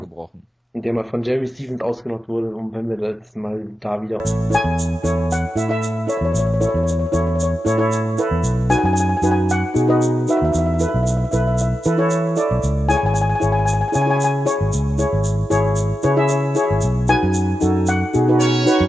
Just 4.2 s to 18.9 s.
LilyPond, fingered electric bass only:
\new Staff \with { instrumentName = "Fingered electric bass" } { \clef bass \time 4/4 \key a \major \tempo 4 = 114 a,,8. e,8. e,4 a,4~ a,16 e,16 | a,,8. e,8. e,4 a,4~ a,16 e,16 | b,,8. fis,8. fis,4 b,4~ b,16 dis,16 | e,8. b,,8. b,,4 e4~ e16 b,,16 |
cis,8. gis,,8. gis,,4 cis4~ cis16 gis,,16 | cis,8. gis,,8. gis,,4 cis4~ cis16 gis,,16 | b,,8. fis,8. fis,4 b,4~ b,16 fis,16 | }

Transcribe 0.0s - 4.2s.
gebrochen. Und der mal von Jeremy Stevens ausgenockt wurde, und wenn wir jetzt mal da wieder